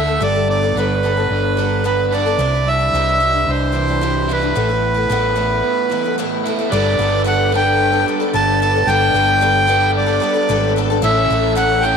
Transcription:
Already playing: D2 D3 A3 E4 A4 E5
0.07 A3 E4 A4
0.21 G1 G3 B3 D4 A4 D5
0.34 B3 D4 A4
0.48 B3 D5
0.63 B3 D4 A4
0.75 G1 G3 B3 D4 A4 B4
1.03 G3 B3 D4 A4
1.17 B3 D4 A4
1.30 G1 D4
1.57 G3 B3 D4 A4
1.84 G3 B3 D4 A4 B4
2.12 G3 B3 D4 A4 D5
2.26 B3 D4 A4
2.38 C2 C3 E3 G3 D4 E4
2.54 G3 D4 E4
2.65 G3 E5
2.79 G3 D4 E4
2.93 C2 C3 E3 G3 D4 E4
3.20 E3 G3 D4 E4
3.33 G3 D4 E4
3.47 C2 D4 C5
3.72 E3 G3 D4 E4
3.88 G3 D4 E4
4.01 C3 E3 G3 D4 E4
4.29 E3 G3 D4 E4 B4
4.41 G3 D4 E4
4.55 A1 A2 E3 A3 B3 E4
4.69 A3 B3 E4
4.81 A3
4.94 A3 B3 E4
5.09 A1 A2 E3 A3 B3 E4
5.36 E3 A3 B3 E4
5.63 B3
5.90 E3 A3 B3 E4
6.04 A3 B3 E4
6.18 A2 E3 A3 B3 E4
6.44 E3 A3 B3 E4
6.48 E4
6.59 A3 B3 E4
6.70 G1 G3 B3 D4 G4 A4 B4 D5
6.99 G1 G3 B3 D4 A4
7.24 G3 B3 D4 A4 F#5
7.52 G3 B3 D4 A4 B4
7.56 G5
7.92 B3 D4 A4
8.06 G3 B3 D4 A4
8.20 B3 D4 A4
8.34 G1 G3 B3 D4 A4 A5
8.60 G3 B3 D4 A4 A5
8.76 B3 D4 A4
8.87 G1 G3 B3 D4 A4 B4 G5
9.14 G1 G3 B3 D4 A4
9.41 G3 B3 D4 A4
9.67 G3 B3 D4 A4 B4
9.97 D5
10.07 B3 D4 A4
10.20 G3 B3 D4 A4
10.34 B3 D4 A4
10.49 G#1 G3 B3 D4 A4
10.76 G3 B3 D4 A4
10.90 B3 D4 A4
11.02 A1 A2 E3 A3 C#4 E4 A4 C#5 E5
11.30 A1 E3 A3 C#4 A4
11.55 A2 E3 A3 C#4 A4 F#5
11.81 E3 A3 E4 G5
11.85 A2 C#4 A4

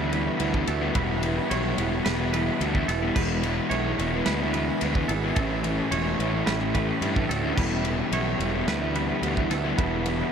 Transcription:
Already playing: D2 E3 E4 G4 B4 F#5
0.00 G3 B3
0.12 E3 G3 B3 E4 B4, ride
0.25 G3 B3 E4
0.38 D2 E3 G3 B3 E4, ride
0.53 G3 B3 E4, kick
0.67 D2 E3 G3 B3 E4 A4, muted distorted electric guitar stroke, ride
0.81 G3 B3 E4
0.95 E1 E3 G3 B3 E4 B4, kick, ride
1.22 E3 G3 B3 E4, ride
1.36 G3 B3 E4
1.49 B1 E3 G3 B3 E4 C#5, ride
1.64 G3 B3 E4
1.76 E1 E3 G3 B3 E4, ride
1.90 G3 B3 E4
2.05 E1 B4, snare, ride
2.19 G3 B3 E4
2.32 E3 G3 B3 E4 B4, ride
2.46 G3 B3 E4
2.60 D2 E3 G3 B3 E4, ride
2.75 G3 B3 E4, kick
2.88 E1 E3 G3 B3 E4 A4, muted distorted electric guitar stroke, snare, ride
3.02 G3 B3 E4
3.15 E1 E3 G#3 B3 E4 B4 G#5, kick, crash
3.43 E3 G#3 B3 E4, ride
3.58 G#3 B3 E4
3.70 B1 E3 G#3 B3 E4 C#5, ride
3.84 G#3 B3 E4
3.98 E1 E3 G#3 B3 E4, ride
4.13 G#3 B3 E4
4.26 D2 B4, snare, ride
4.40 G#3 B3 E4
4.53 E3 G#3 B3 E4 B4, ride
4.69 G#3 B3 E4
4.81 D2 E3 G#3 B3 E4, ride
4.95 G#3 B3 E4, kick
5.08 G#1 E3 G#3 B3 A4, muted distorted electric guitar stroke, ride
5.13 E4
5.24 G#3 B3 E4
5.36 A1 A2 E3 G3 A3 C#4 E4 A4 G5, kick, ride
5.64 E3 G3 A3 C#4 E4, ride
5.79 G3 C#4 E4
5.91 E1 A2 E3 G3 A3 C#4 E4 C#5, ride
6.07 A3 C#4 E4
6.19 A1 E3 G3 A3 C#4 E4, ride
6.33 G3 A3 C#4 E4
6.46 A1 B4, snare, ride
6.60 G3 C#4 E4
6.64 A3
6.74 E3 G3 A3 C#4 E4 B4, kick, ride
6.88 G3 C#4 E4
7.02 G2 A2 E3 G3 A3 C#4 E4, ride
7.15 G3 C#4 E4, kick
7.19 A3
7.29 D2 E3 G3 C#4 E4 A4, muted distorted electric guitar stroke, snare, ride
7.43 A3 C#4 E4
7.56 E1 E3 G3 B3 E4 G4 B4 F#5, kick, crash
7.84 E3 G3 B3 E4, ride
7.99 G3 B3 E4
8.12 B1 E3 G3 B3 E4 C#5, ride
8.26 G3 B3 E4
8.40 E1 E3 G3 B3 E4, ride
8.53 G3 B3 E4
8.67 D2 B4, snare, ride
8.81 G3 B3 E4
8.95 E3 G3 B3 E4 B4, ride
9.08 G3 B3 E4
9.22 D2 E3 G3 B3 E4, ride
9.37 G3 B3 E4, kick
9.50 D2 E3 G3 B3 E4 A4, muted distorted electric guitar stroke, snare, ride
9.64 G3 B3 E4
9.78 E1 E3 G3 B3 E4 B4, kick, ride
10.06 E3 G3 B3 E4, ride
10.20 G3 B3 E4

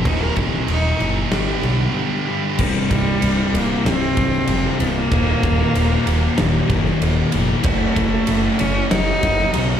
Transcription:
0.04 D#1 D#2 A#2 D#3 F#3 A#3 D#4, kick, crash
0.22 A#4
0.36 C1 C4, kick, crash
0.68 D#1 D#4, crash
0.99 F#1 D#2 A#2 D#3 F#3 A#3 D#4, crash
1.30 G1 G2 D3 G3 B3 D4 G4, snare, crash
1.63 B1, crash
2.27 G2 D3 G3 B3 D4 G4
2.59 C1 C2 G2 C3 G3 D#4, kick, crash
2.90 C1 C2 G2 C3, kick, ride
3.22 C1 C2 G2 C3, ride
3.53 C1 C2 G2 C3 A#3, ride
3.85 C1 C2 G2 C3 C4, snare, ride
4.17 C1 C2 G2 C3, kick, ride
4.33 snare
4.47 F1 C2 G2 C3, ride
4.79 C1 C2 G2 C3 A#3, ride
5.11 D#1 D#2 A#2 D#3 F#3 A#3 D#4, kick, ride
5.43 D#1 D#2 A#2 D#3, kick, ride
5.74 D#1 D#2 A#2 D#3, ride
6.06 D#1 D#2 A#2 D#3, ride
6.38 D#1 D#2 A#2 D#3, snare, ride
6.69 F#1 D#2 A#2 D#3, kick, ride
6.86 snare
7.00 D#1 D#2 A#2 D#3, ride
7.32 F1 D#2 A#2 D#3, ride
7.62 F#1 F#2 C#3 F#3 A3 C#4, kick, ride
7.66 A3 F#4
7.94 F#1 F#2 C#3 F#3, kick, ride
8.27 F#1 F#2 C#3 F#3, ride
8.59 F#1 F#2 C#3 F#3 C#4, ride
8.90 F#1 F#2 C#3 F#3 D#4, snare, ride
9.22 F#1 F#2 C#3 F#3, kick, ride
9.39 snare
9.53 B1 F#2 C#3 F#3, ride

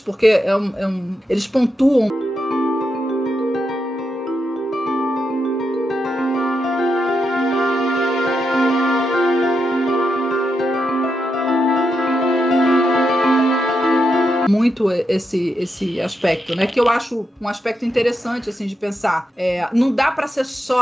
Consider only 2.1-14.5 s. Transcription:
Already playing: G4 A4 A#4 C5 D5
2.21 G4
2.36 D5
2.51 C4 A4
2.81 C5
2.95 C4
3.10 G4
3.26 A#4
3.39 A#4
3.54 G4
3.69 A#4
3.98 C5
4.27 E4
4.56 G4
4.72 D5
4.86 C4 A4
5.16 C5
5.30 C4
5.45 G4
5.60 A#4
5.74 A#4
5.90 G4
6.05 F4 A#4 C5
6.19 C4
6.34 F4 D5
6.64 F4 F5
6.78 F4 G5
6.95 F4
7.07 G4 F5
7.23 F4 A#4
7.36 C4
7.51 G4 D5
7.56 F4
7.80 C4
7.87 F4
7.95 G4 C5
8.17 F4
8.24 G4 C5
8.40 C5
8.47 F4
8.54 C4
8.70 D5
8.78 F4
8.99 F5
9.09 F4
9.13 F4 G5
9.38 F4
9.43 G4 F5
9.58 A#4
9.70 C4 F4
9.87 G4 D5
10.01 F4
10.16 C4
10.30 F4 G4 C5
10.59 G4 C5
10.74 C4 E4 A4 D5
10.89 C4
11.03 E4 E5
11.33 E4 F5
11.47 E4 A5
11.67 E4
11.76 F4 F5
11.92 C5
11.97 E4
12.07 C4
12.21 F4 E5
12.27 E4
12.51 C4 F5
12.58 E4
12.65 F4 D5
12.89 E4
12.94 A4 C5
13.09 D5
13.19 E4
13.24 C4
13.38 E5
13.49 E4
13.68 F5
13.80 E4 A5
14.10 E4 F4 F5
14.27 C5
14.40 C4 E4

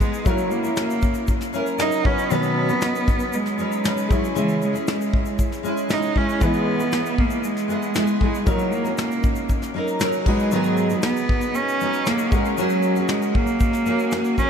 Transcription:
Already playing: G#3 B3 D#4 B4
0.00 G#3 B3 D#4 G#4, kick, shaker
0.14 shaker
0.24 F#3 A3 C#4 E4 F#4 A#4 C#5, kick, shaker
0.30 A#3
0.38 shaker
0.51 A#3, shaker
0.63 C#4 E4 A#4, shaker
0.76 A#3, snare, shaker
0.90 shaker
1.02 kick, shaker
1.14 shaker
1.28 kick, shaker
1.41 snare, shaker
1.53 F#3 C#4 E4 A#4, shaker
1.67 shaker
1.78 F#3 C#4 D#4 E4 A#4, snare, shaker
1.91 shaker
2.03 F#3 B3 C#4 D#4 F#4 B4 C#5, kick
2.18 shaker
2.30 B2 D#3 F#3 B3 C#4 D#4 B4, shaker
2.43 shaker
2.69 F#3 C#4 D#4 B4, shaker
2.81 snare, shaker
2.95 shaker
3.08 kick, shaker
3.20 shaker
3.33 G#3, shaker
3.46 snare, shaker
3.58 F#3 C#4 D#4 B4, shaker
3.72 shaker
3.84 F#3 C#4 D#4 B4, snare, shaker
3.97 shaker
4.08 F#3 G#3 C#4 E4 G#4, kick, shaker
4.12 C#5
4.24 shaker
4.35 C#3 E3 G#3 C#4 E4 G#4, shaker
4.49 shaker
4.62 G#3, shaker
4.73 C#4 E4 G#4, shaker
4.87 G#3, snare, shaker
5.01 shaker
5.13 kick
5.26 shaker
5.39 kick, shaker
5.52 snare, shaker
5.63 G#3 C#4 E4 G#4, shaker
5.77 shaker
5.88 G#3 C#4 D#4 E4 G#4, snare, shaker
6.02 shaker
6.15 G#3 C#4 E4 G#4, kick
6.29 shaker
6.39 E3 G#3 B3 E4 G#4, kick, shaker
6.43 B3 B4
6.54 shaker
6.78 B3 E4 G#4, shaker
6.92 snare, shaker
7.06 shaker
7.18 A#3, kick
7.30 shaker
7.44 G#3, shaker
7.57 snare, shaker
7.68 G#3 B3 E4 G#4, shaker
7.83 shaker
7.95 G#3 B3 E4 G#4, snare, shaker
8.07 shaker
8.20 G#3 B3 E4 G#4, kick
8.35 shaker
8.46 F#3 A#3 C#4 D#4 F#4 A#4 C#5, kick, shaker
8.59 shaker
8.72 A#3, shaker
8.84 C#4 D#4 A#4, shaker
8.98 A#3, snare, shaker
9.11 shaker
9.23 kick, shaker
9.36 shaker
9.49 kick, shaker
9.62 snare, shaker
9.74 F#3 C#4 D#4 A#4
9.88 shaker
9.99 F#3 C#4 D#4 A#4, snare, shaker
10.12 shaker
10.25 F#3 G#3 B3 D#4 F#4 G#4, kick, crash
10.29 B4
10.39 shaker
10.51 G#2 D#3 F#3 B3 D#4 G#4, shaker
10.64 shaker
10.77 shaker
10.90 F#3 B3 D#4 G#4, shaker
11.02 B3, snare, shaker
11.17 shaker
11.29 kick
11.41 shaker
11.55 C#4, shaker
11.69 shaker
11.81 F#3 B3 D#4 G#4, shaker
11.93 shaker
12.06 F#3 A#3 B3 D#4 G#4, snare, shaker
12.18 shaker
12.31 G#3 A#3 C#4 F#4 G#4 A#4, kick, shaker
12.45 shaker
12.57 F#3 A#3 C#4 F#4 G#4, shaker
12.69 shaker
12.83 shaker
12.96 C#4 F#4 G#4, shaker
13.08 G#3, snare, shaker
13.22 shaker
13.35 A#3, kick
13.47 shaker
13.60 kick, shaker
13.73 snare, shaker
13.86 A#3 C#4 F#4 G#4, shaker
13.99 shaker
14.11 A#3 C#4 F#4 G#4, snare, shaker
14.25 shaker
14.37 A#3 C#4 F#4 G#4, kick, shaker

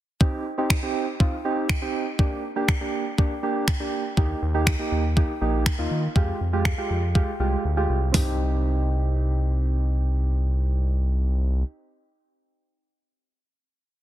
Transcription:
0.21 C4 D#4 G4, kick
0.58 C4 D#4 G4
0.70 finger snap, kick
0.83 C4 D#4 G4
1.20 C4 D#4 F4, kick
1.45 C4 D#4 G4
1.69 finger snap, kick
1.82 C4 D#4 G4
2.19 A#3 D4 G4, kick
2.56 A#3 D4 G4
2.68 finger snap, kick
2.81 A#3 D4 G4
3.18 A#3 D4 G4, kick
3.43 A#3 D4 G4
3.68 finger snap, kick
3.80 A#3 D4 G4
4.17 D#2 A#3 D#4 G4, kick
4.42 D#2
4.54 A#3 D#4 G4
4.67 finger snap, kick
4.79 A#3 D#4 G4
4.92 D#2
5.16 A#3 D#4 G4, kick
5.41 A#1 A#3 D#4 G4
5.66 finger snap, kick
5.78 D#2 A#3 D#4 F4
5.91 D#3
6.16 F2 G#3 F4 G4, kick
6.41 F2
6.53 G#3 F4 G4
6.65 finger snap, kick
6.78 G#3 F4 G4
6.90 F2
7.15 G#3 F4 G4, kick
7.40 C2 G#3 F4 G4
7.65 D2
7.77 G#3 F4 G4
7.89 C2
8.12 C2 C4 D#4, kick, floor tom, open hi-hat
8.16 G4

